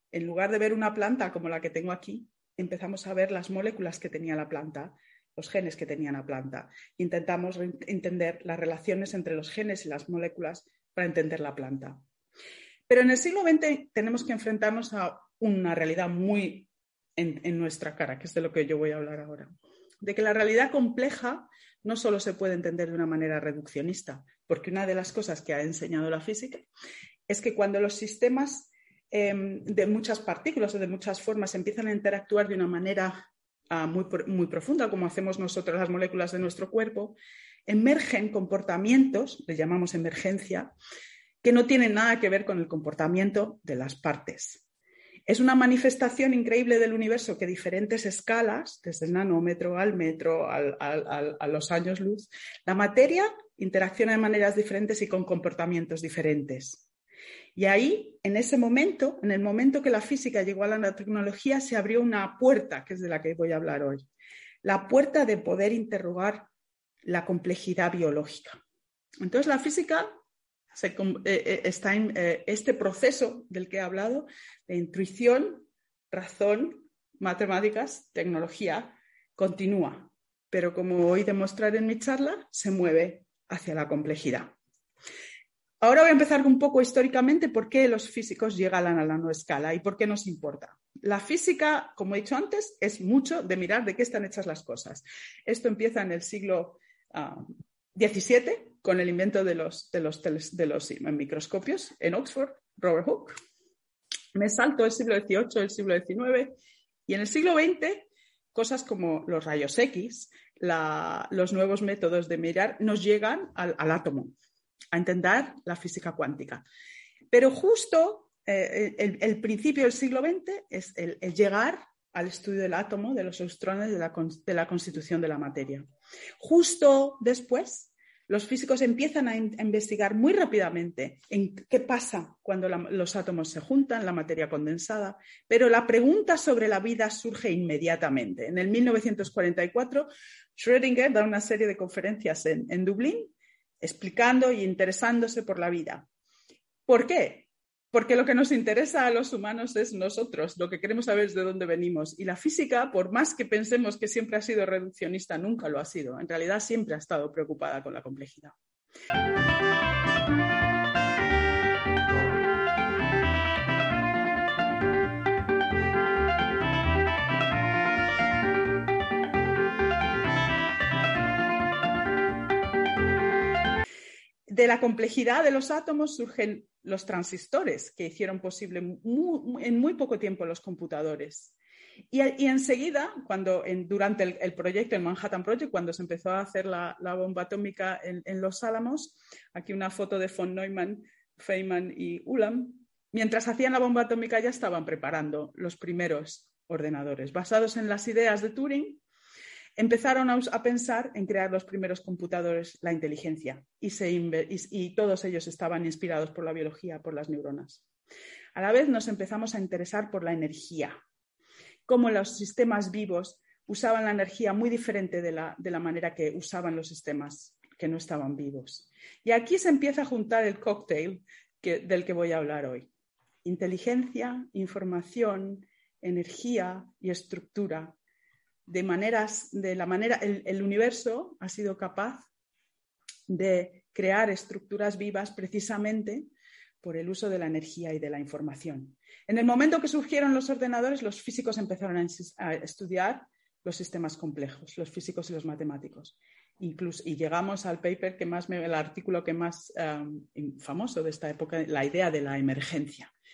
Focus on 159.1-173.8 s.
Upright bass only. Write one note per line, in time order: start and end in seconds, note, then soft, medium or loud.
159.13 159.23 F1 medium
159.36 159.45 C2 loud
159.48 159.73 G2 medium
159.82 159.99 C2 medium
160.16 160.24 C2 medium
160.27 160.44 A#1 loud
160.61 160.87 A#2 medium
160.95 161.04 A1 medium
161.17 161.27 G1 loud
161.30 161.47 D2 medium
161.53 161.61 G2 medium
161.63 161.83 G1 medium
161.86 162.06 F1 medium
162.08 162.26 F1 loud
162.54 162.80 D2 medium
162.88 162.96 F2 medium
162.99 163.16 C2 medium
163.22 163.48 E2 medium
163.57 163.91 C3 medium
163.90 164.07 A#1 medium
164.35 164.61 G1 medium
164.70 164.78 A1 medium
164.81 164.98 G1 loud
165.03 165.29 A#1 medium
165.38 165.72 G2 medium
165.70 165.88 F1 loud
166.16 166.43 D2 medium
166.50 166.59 F2 medium
166.60 166.78 C2 medium
166.83 167.10 E2 medium
167.19 167.53 C3 medium
167.52 167.69 A#1 loud
167.97 168.24 G1 medium
168.32 168.40 A#2 medium
168.42 168.60 G1 medium
168.65 168.92 A#1 medium
169.00 169.35 G2 medium
169.33 169.51 F1 medium
169.79 170.05 D2 medium
170.13 170.22 A#1 medium
170.24 170.41 C2 loud
170.47 170.73 E2 medium
170.82 171.16 C3 medium
171.15 171.32 A#1 loud
171.60 171.86 G1 medium
171.94 172.03 A1 medium
172.05 172.23 G1 medium
172.29 172.55 A#1 medium
172.63 172.98 G2 medium
172.96 173.13 F1 loud
173.42 173.68 D2 medium
173.76 173.84 F2 medium